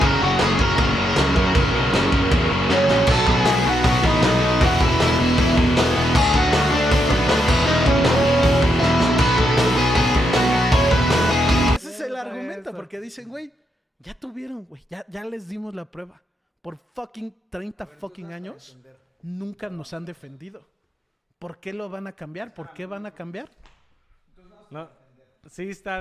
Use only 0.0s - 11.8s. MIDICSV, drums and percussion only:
0, 0, Header, 1, 2, 480
1, 0, Start_track
1, 0, Tempo, 382409
1, 24, Time_signature, 4, 2, 24, 8
1, 14764, End_track
2, 0, Start_track
2, 0, Title_t, "Drums"
2, 16, Note_on_c, 9, 49, 67
2, 18, Note_on_c, 9, 36, 113
2, 141, Note_off_c, 9, 49, 0
2, 144, Note_off_c, 9, 36, 0
2, 489, Note_on_c, 9, 49, 59
2, 490, Note_on_c, 9, 38, 112
2, 614, Note_off_c, 9, 49, 0
2, 616, Note_off_c, 9, 38, 0
2, 740, Note_on_c, 9, 36, 94
2, 866, Note_off_c, 9, 36, 0
2, 979, Note_on_c, 9, 49, 60
2, 982, Note_on_c, 9, 36, 110
2, 1105, Note_off_c, 9, 49, 0
2, 1108, Note_off_c, 9, 36, 0
2, 1458, Note_on_c, 9, 49, 72
2, 1459, Note_on_c, 9, 38, 122
2, 1583, Note_off_c, 9, 49, 0
2, 1585, Note_off_c, 9, 38, 0
2, 1706, Note_on_c, 9, 36, 88
2, 1832, Note_off_c, 9, 36, 0
2, 1943, Note_on_c, 9, 49, 68
2, 1946, Note_on_c, 9, 36, 122
2, 2069, Note_off_c, 9, 49, 0
2, 2071, Note_off_c, 9, 36, 0
2, 2429, Note_on_c, 9, 49, 70
2, 2430, Note_on_c, 9, 38, 106
2, 2554, Note_off_c, 9, 49, 0
2, 2555, Note_off_c, 9, 38, 0
2, 2666, Note_on_c, 9, 36, 90
2, 2792, Note_off_c, 9, 36, 0
2, 2907, Note_on_c, 9, 36, 102
2, 2912, Note_on_c, 9, 49, 60
2, 3032, Note_off_c, 9, 36, 0
2, 3037, Note_off_c, 9, 49, 0
2, 3379, Note_on_c, 9, 38, 70
2, 3505, Note_off_c, 9, 38, 0
2, 3618, Note_on_c, 9, 38, 80
2, 3743, Note_off_c, 9, 38, 0
2, 3850, Note_on_c, 9, 57, 126
2, 3859, Note_on_c, 9, 36, 119
2, 3975, Note_off_c, 9, 57, 0
2, 3985, Note_off_c, 9, 36, 0
2, 4099, Note_on_c, 9, 36, 96
2, 4225, Note_off_c, 9, 36, 0
2, 4335, Note_on_c, 9, 46, 68
2, 4336, Note_on_c, 9, 38, 127
2, 4460, Note_off_c, 9, 46, 0
2, 4462, Note_off_c, 9, 38, 0
2, 4823, Note_on_c, 9, 46, 67
2, 4824, Note_on_c, 9, 36, 110
2, 4949, Note_off_c, 9, 36, 0
2, 4949, Note_off_c, 9, 46, 0
2, 5066, Note_on_c, 9, 36, 92
2, 5191, Note_off_c, 9, 36, 0
2, 5302, Note_on_c, 9, 46, 72
2, 5303, Note_on_c, 9, 38, 127
2, 5428, Note_off_c, 9, 46, 0
2, 5429, Note_off_c, 9, 38, 0
2, 5787, Note_on_c, 9, 36, 118
2, 5791, Note_on_c, 9, 46, 70
2, 5913, Note_off_c, 9, 36, 0
2, 5916, Note_off_c, 9, 46, 0
2, 6033, Note_on_c, 9, 36, 96
2, 6158, Note_off_c, 9, 36, 0
2, 6277, Note_on_c, 9, 46, 63
2, 6278, Note_on_c, 9, 38, 119
2, 6402, Note_off_c, 9, 46, 0
2, 6404, Note_off_c, 9, 38, 0
2, 6749, Note_on_c, 9, 46, 58
2, 6755, Note_on_c, 9, 36, 100
2, 6874, Note_off_c, 9, 46, 0
2, 6880, Note_off_c, 9, 36, 0
2, 6997, Note_on_c, 9, 36, 95
2, 7123, Note_off_c, 9, 36, 0
2, 7239, Note_on_c, 9, 46, 67
2, 7240, Note_on_c, 9, 38, 116
2, 7365, Note_off_c, 9, 46, 0
2, 7366, Note_off_c, 9, 38, 0
2, 7720, Note_on_c, 9, 36, 119
2, 7725, Note_on_c, 9, 49, 114
2, 7845, Note_off_c, 9, 36, 0
2, 7851, Note_off_c, 9, 49, 0
2, 7957, Note_on_c, 9, 36, 98
2, 8082, Note_off_c, 9, 36, 0
2, 8193, Note_on_c, 9, 46, 65
2, 8194, Note_on_c, 9, 38, 120
2, 8319, Note_off_c, 9, 46, 0
2, 8320, Note_off_c, 9, 38, 0
2, 8680, Note_on_c, 9, 36, 110
2, 8681, Note_on_c, 9, 46, 63
2, 8805, Note_off_c, 9, 36, 0
2, 8806, Note_off_c, 9, 46, 0
2, 8917, Note_on_c, 9, 36, 87
2, 9043, Note_off_c, 9, 36, 0
2, 9150, Note_on_c, 9, 46, 73
2, 9151, Note_on_c, 9, 38, 116
2, 9276, Note_off_c, 9, 46, 0
2, 9277, Note_off_c, 9, 38, 0
2, 9393, Note_on_c, 9, 36, 103
2, 9394, Note_on_c, 9, 49, 106
2, 9519, Note_off_c, 9, 36, 0
2, 9519, Note_off_c, 9, 49, 0
2, 9869, Note_on_c, 9, 36, 98
2, 9994, Note_off_c, 9, 36, 0
2, 10098, Note_on_c, 9, 46, 70
2, 10099, Note_on_c, 9, 38, 116
2, 10224, Note_off_c, 9, 46, 0
2, 10225, Note_off_c, 9, 38, 0
2, 10581, Note_on_c, 9, 46, 60
2, 10584, Note_on_c, 9, 36, 99
2, 10707, Note_off_c, 9, 46, 0
2, 10710, Note_off_c, 9, 36, 0
2, 10824, Note_on_c, 9, 36, 86
2, 10950, Note_off_c, 9, 36, 0
2, 11072, Note_on_c, 9, 38, 66
2, 11197, Note_off_c, 9, 38, 0
2, 11302, Note_on_c, 9, 38, 89
2, 11428, Note_off_c, 9, 38, 0
2, 11526, Note_on_c, 9, 57, 109
2, 11535, Note_on_c, 9, 36, 115
2, 11652, Note_off_c, 9, 57, 0
2, 11661, Note_off_c, 9, 36, 0
2, 11775, Note_on_c, 9, 36, 95
2, 11901, Note_off_c, 9, 36, 0
2, 12016, Note_on_c, 9, 46, 68
2, 12017, Note_on_c, 9, 38, 111
2, 12141, Note_off_c, 9, 46, 0
2, 12142, Note_off_c, 9, 38, 0
2, 12494, Note_on_c, 9, 36, 110
2, 12497, Note_on_c, 9, 46, 56
2, 12619, Note_off_c, 9, 36, 0
2, 12622, Note_off_c, 9, 46, 0
2, 12735, Note_on_c, 9, 36, 90
2, 12861, Note_off_c, 9, 36, 0
2, 12969, Note_on_c, 9, 46, 64
2, 12970, Note_on_c, 9, 38, 127
2, 13094, Note_off_c, 9, 46, 0
2, 13095, Note_off_c, 9, 38, 0
2, 13452, Note_on_c, 9, 46, 74
2, 13457, Note_on_c, 9, 36, 116
2, 13578, Note_off_c, 9, 46, 0
2, 13582, Note_off_c, 9, 36, 0
2, 13697, Note_on_c, 9, 36, 99
2, 13822, Note_off_c, 9, 36, 0
2, 13936, Note_on_c, 9, 46, 69
2, 13937, Note_on_c, 9, 38, 122
2, 14061, Note_off_c, 9, 46, 0
2, 14063, Note_off_c, 9, 38, 0
2, 14421, Note_on_c, 9, 46, 66
2, 14423, Note_on_c, 9, 36, 107
2, 14547, Note_off_c, 9, 46, 0
2, 14548, Note_off_c, 9, 36, 0
2, 14663, Note_on_c, 9, 36, 89
2, 14764, Note_off_c, 9, 36, 0
2, 14764, End_track
0, 0, End_of_file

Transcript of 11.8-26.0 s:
ese es el argumento, eso. porque dicen, güey, ya tuvieron, güey, ya, ya les dimos la prueba. por fucking 30 fucking años, nunca nos han defendido. ¿Por qué lo van a cambiar? ¿Por qué van a cambiar? No. Sí está